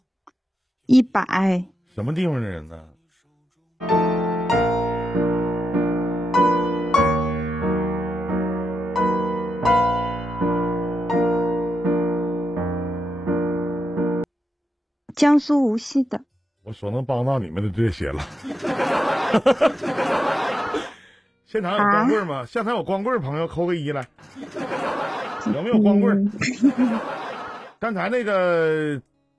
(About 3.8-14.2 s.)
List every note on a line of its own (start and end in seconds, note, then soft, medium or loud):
3.80 4.56 C2 medium
3.80 3.92 F3 soft
3.80 3.92 A3 medium
3.80 3.92 D#4 medium
3.80 4.55 G4 medium
3.80 4.56 C5 medium
3.80 4.55 D#5 medium
3.80 4.51 F5 medium
3.80 4.56 G5 loud
3.80 4.56 C6 loud
3.80 4.55 F6 loud
3.89 4.50 F3 medium
3.89 4.50 A3 soft
3.89 4.50 D#4 medium
3.89 4.49 A4 medium
3.89 4.52 A5 medium
4.50 5.12 A#1 medium
4.50 6.32 A#4 medium
4.50 6.32 F5 medium
4.50 6.35 A#5 loud
5.15 5.71 F3 soft
5.15 5.71 A#3 soft
5.15 5.72 D4 medium
5.73 6.32 F3 soft
5.73 6.32 A#3 medium
5.73 6.32 D4 medium
6.34 6.95 F3 medium
6.34 6.96 A#3 medium
6.34 6.96 D4 medium
6.34 6.94 B4 medium
6.34 6.98 B5 loud
6.94 7.60 D#2 medium
6.94 8.93 C#5 medium
6.94 8.96 C#6 loud
7.62 8.25 F#3 soft
7.62 8.25 A#3 medium
7.62 8.26 D#4 medium
8.29 8.94 F#3 medium
8.29 8.94 A#3 medium
8.29 8.94 D#4 medium
8.96 9.64 F#3 soft
8.96 9.64 A#3 soft
8.96 9.65 D#4 soft
8.96 9.64 B4 medium
8.96 9.64 B5 medium
9.63 10.34 A#1 medium
9.63 11.07 F5 medium
9.63 11.11 B5 loud
9.67 11.07 B4 medium
10.41 11.09 F3 soft
10.41 11.09 A#3 soft
10.41 11.09 D4 soft
11.10 11.82 F3 soft
11.10 11.82 A#3 soft
11.10 13.92 A#4 medium
11.10 13.91 F5 medium
11.10 13.95 A#5 medium
11.14 11.82 D4 medium
11.85 12.53 F3 medium
11.85 12.53 A#3 soft
11.85 12.53 D4 medium
12.56 13.25 F2 medium
13.27 13.92 F3 soft
13.27 13.92 A#3 soft
13.27 13.92 D4 soft
13.97 14.24 F3 soft
13.97 14.24 A#3 soft
13.97 14.24 D4 medium